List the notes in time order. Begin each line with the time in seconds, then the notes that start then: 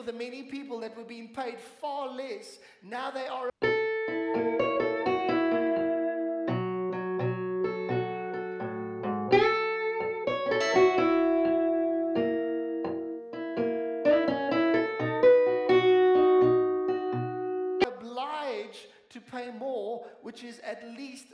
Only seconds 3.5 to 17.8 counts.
3.62 F#2 A4
4.08 E4
4.34 F#2 A#3
4.59 C#5
4.80 A4
5.06 F#2 F#4
5.28 E4
5.51 A#3
5.76 F#2
6.47 B2 F#3
6.92 F#3
7.19 B2 F#3
7.64 A4
7.89 B2 F#4
8.34 A4
8.60 A2
9.03 G#2
9.31 F#2 A4
10.00 F#2
10.27 C#5
10.46 C#4
10.51 A4
10.60 E4
10.74 F#2 F#4
10.98 E4
11.45 F#2
12.15 F#2 A#3
12.84 F#2
13.33 E4
13.57 F#2 A#3
14.05 E4
14.28 F#2 C#4
14.51 E4
14.74 A4
14.99 B2 D#4
15.23 B4
15.46 F#4
15.69 B2 F#4
16.15 D#4
16.41 B2 D#4
16.88 F#4
17.12 B2
17.80 C#4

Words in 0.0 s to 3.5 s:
the many people that were being paid far less, now they are